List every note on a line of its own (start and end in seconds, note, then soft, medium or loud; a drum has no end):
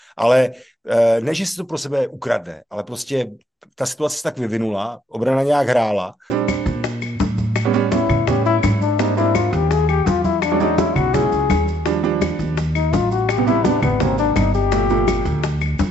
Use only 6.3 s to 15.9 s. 6.30 6.61 A#1 medium
6.30 6.81 G3 medium
6.30 6.81 C4 medium
6.30 6.81 D4 medium
6.30 high bongo soft
6.30 high conga soft
6.30 maracas soft
6.48 high bongo medium
6.48 high conga medium
6.48 claves medium
6.48 maracas medium
6.66 7.16 A#2 medium
6.66 high bongo soft
6.66 high conga soft
6.66 maracas soft
6.84 high bongo medium
6.84 high conga soft
6.84 maracas medium
7.02 high bongo soft
7.02 high conga soft
7.02 claves medium
7.02 maracas soft
7.20 8.04 A2 medium
7.20 high bongo soft
7.20 low bongo medium
7.20 high conga medium
7.20 maracas medium
7.38 high conga medium
7.38 maracas soft
7.56 high bongo medium
7.56 high conga soft
7.56 claves medium
7.56 maracas medium
7.65 7.71 G3 medium
7.65 7.71 B3 medium
7.65 7.71 C#4 medium
7.74 7.86 G3 loud
7.74 7.86 B3 medium
7.74 7.87 C#4 loud
7.74 high bongo soft
7.74 high conga soft
7.74 maracas soft
7.92 8.17 G3 medium
7.92 8.17 B3 medium
7.92 8.17 C#4 medium
7.92 8.30 E4 medium
7.92 high bongo medium
7.92 high conga loud
7.92 maracas medium
8.09 8.59 A2 medium
8.09 high bongo soft
8.09 low conga medium
8.09 claves medium
8.09 maracas soft
8.27 8.78 G3 medium
8.27 8.78 B3 medium
8.27 8.78 C#4 medium
8.27 8.45 G4 medium
8.27 high bongo medium
8.27 high conga soft
8.27 low conga medium
8.27 maracas medium
8.45 8.56 E4 loud
8.45 high bongo soft
8.45 high conga soft
8.45 maracas soft
8.63 9.47 G#2 medium
8.63 high bongo soft
8.63 low bongo medium
8.63 high conga medium
8.63 claves medium
8.63 maracas medium
8.81 9.01 D4 loud
8.81 high conga soft
8.81 maracas soft
8.99 9.12 G3 medium
8.99 9.12 A#3 medium
8.99 9.12 C4 medium
8.99 9.12 D4 medium
8.99 9.17 D#4 loud
8.99 high bongo medium
8.99 high conga soft
8.99 maracas medium
9.17 9.67 G3 medium
9.17 9.67 A#3 medium
9.17 9.67 C4 medium
9.17 9.67 D4 medium
9.17 9.37 E4 loud
9.17 high bongo soft
9.17 high conga soft
9.17 maracas soft
9.35 9.55 F4 medium
9.35 high bongo medium
9.35 high conga medium
9.35 claves medium
9.35 maracas medium
9.53 10.03 D#2 loud
9.53 9.73 G4 loud
9.53 high bongo soft
9.53 high conga soft
9.53 maracas soft
9.71 9.89 G#4 loud
9.71 high bongo medium
9.71 high conga soft
9.71 maracas medium
9.89 10.09 G4 loud
9.89 high bongo soft
9.89 high conga soft
9.89 claves medium
9.89 maracas soft
10.06 10.90 E2 medium
10.06 10.24 F4 loud
10.06 high bongo soft
10.06 low bongo medium
10.06 high conga medium
10.06 maracas medium
10.24 10.44 E4 medium
10.24 high conga medium
10.24 maracas soft
10.42 10.62 D4 medium
10.42 high bongo medium
10.42 high conga soft
10.42 claves medium
10.42 maracas medium
10.51 10.58 F#3 medium
10.51 10.58 G#3 medium
10.51 10.58 C#4 medium
10.51 10.58 D4 medium
10.60 10.73 F#3 medium
10.60 10.73 G#3 medium
10.60 10.73 C#4 medium
10.60 10.73 D4 medium
10.60 10.80 D#4 loud
10.60 high bongo soft
10.60 high conga soft
10.60 maracas soft
10.78 11.03 F#3 medium
10.78 11.03 G#3 medium
10.78 11.03 C#4 medium
10.78 11.04 E4 medium
10.78 10.98 E4 medium
10.78 high bongo medium
10.78 high conga loud
10.78 maracas medium
10.96 11.29 B1 medium
10.96 11.16 F#4 loud
10.96 high bongo soft
10.96 low conga medium
10.96 claves medium
10.96 maracas soft
11.14 11.64 F#3 medium
11.14 11.64 G#3 medium
11.14 11.64 C#4 medium
11.14 11.64 E4 medium
11.14 11.68 G#4 loud
11.14 high bongo medium
11.14 high conga soft
11.14 low conga medium
11.14 maracas medium
11.32 11.49 C#2 medium
11.32 high bongo soft
11.32 high conga soft
11.32 maracas soft
11.50 12.34 D#2 medium
11.50 high bongo soft
11.50 low bongo medium
11.50 high conga medium
11.50 claves medium
11.50 maracas medium
11.67 high conga soft
11.67 maracas soft
11.85 11.98 F3 medium
11.85 11.98 G3 medium
11.85 11.98 D4 medium
11.85 high bongo medium
11.85 high conga soft
11.85 maracas medium
12.03 12.54 F3 medium
12.03 12.54 G3 medium
12.03 12.54 D4 loud
12.03 high bongo soft
12.03 high conga soft
12.03 maracas soft
12.22 high bongo medium
12.22 high conga medium
12.22 claves medium
12.22 maracas medium
12.39 12.89 D#2 loud
12.39 high bongo soft
12.39 high conga soft
12.39 maracas soft
12.57 high bongo medium
12.57 high conga soft
12.57 maracas medium
12.75 12.95 D#4 medium
12.75 high bongo soft
12.75 high conga soft
12.75 claves medium
12.75 maracas soft
12.93 13.77 A1 medium
12.93 13.11 F4 loud
12.93 high bongo soft
12.93 low bongo medium
12.93 high conga medium
12.93 maracas medium
13.11 13.31 F#4 loud
13.11 maracas soft
13.29 13.46 G4 loud
13.29 high bongo medium
13.29 high conga soft
13.29 claves medium
13.29 maracas medium
13.38 13.44 C3 medium
13.38 13.44 G3 medium
13.38 13.44 B3 medium
13.47 13.59 C3 medium
13.47 13.59 G3 medium
13.47 13.59 B3 medium
13.47 13.67 E4 loud
13.47 high bongo soft
13.47 high conga soft
13.47 maracas soft
13.64 13.90 C3 medium
13.64 13.90 G3 medium
13.64 13.90 B3 medium
13.64 13.83 D4 medium
13.64 high bongo medium
13.64 high conga loud
13.64 maracas medium
13.82 14.32 G#1 medium
13.82 14.03 B3 medium
13.82 high bongo soft
13.82 low conga medium
13.82 claves medium
13.82 maracas soft
14.00 14.50 C3 medium
14.00 14.51 F#3 medium
14.00 14.51 A#3 medium
14.00 14.18 C4 medium
14.00 high bongo medium
14.00 high conga soft
14.00 low conga medium
14.00 maracas medium
14.18 14.39 D4 loud
14.18 high bongo soft
14.18 high conga soft
14.18 maracas soft
14.36 15.20 G1 loud
14.36 14.54 D#4 medium
14.36 high bongo soft
14.36 low bongo medium
14.36 high conga medium
14.36 claves medium
14.36 maracas medium
14.54 15.40 G4 loud
14.54 high conga soft
14.54 maracas soft
14.72 14.85 A#2 medium
14.72 14.85 F3 medium
14.72 14.85 A3 medium
14.72 high bongo medium
14.72 high conga soft
14.72 maracas medium
14.90 15.40 A#2 medium
14.90 15.40 F3 medium
14.90 15.40 A3 medium
14.90 high bongo soft
14.90 high conga soft
14.90 maracas soft
15.08 high bongo medium
15.08 high conga medium
15.08 claves medium
15.08 maracas medium
15.25 15.76 D2 loud
15.25 high bongo soft
15.25 high conga soft
15.25 maracas soft
15.43 high bongo medium
15.43 high conga soft
15.43 maracas medium
15.61 high bongo soft
15.61 high conga soft
15.61 claves medium
15.61 maracas soft
15.79 15.91 F2 medium
15.79 high bongo soft
15.79 low bongo medium
15.79 high conga medium
15.79 maracas medium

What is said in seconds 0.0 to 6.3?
ale uh, ne, že si to pro sebe ukradne, ale prostě ta situace se tak vyvinula, obrana nějak hrála